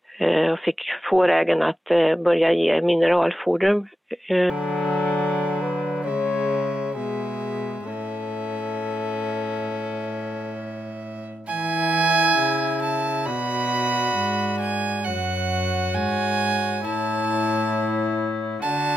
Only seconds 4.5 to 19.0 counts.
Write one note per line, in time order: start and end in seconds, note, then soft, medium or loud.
4.50 6.08 D3 medium
4.50 6.07 F#3 medium
4.50 5.63 A4 medium
4.50 6.02 D5 medium
5.62 6.04 B4 medium
6.05 6.97 C#3 medium
6.05 6.94 G#3 medium
6.05 6.93 C#5 medium
6.05 6.94 E5 medium
6.95 7.85 B2 medium
6.95 7.88 G#3 medium
6.95 7.83 G#4 medium
6.95 7.84 E5 medium
7.86 11.23 A2 medium
7.86 11.28 C#4 medium
7.86 10.53 A4 medium
7.86 11.23 E5 medium
11.47 12.33 E3 medium
11.47 13.28 E4 medium
11.47 13.28 E5 medium
11.47 12.77 G#5 loud
12.37 13.28 C#3 medium
12.82 13.27 A5 medium
13.26 14.15 B2 medium
13.26 15.04 F#4 medium
13.26 15.07 D5 medium
13.26 14.60 B5 loud
14.16 15.07 G#2 medium
14.60 15.06 G#5 loud
15.05 15.96 F#2 medium
15.05 16.80 F#4 medium
15.05 16.83 C#5 medium
15.05 15.96 F#5 medium
15.94 16.84 G#2 medium
15.94 16.86 G#5 loud
16.83 18.61 A2 medium
16.83 18.58 E4 medium
16.83 18.58 C#5 medium
16.83 18.17 A5 medium
18.62 18.96 D3 medium
18.62 18.96 F#4 medium
18.62 18.96 D5 medium
18.62 18.96 A5 loud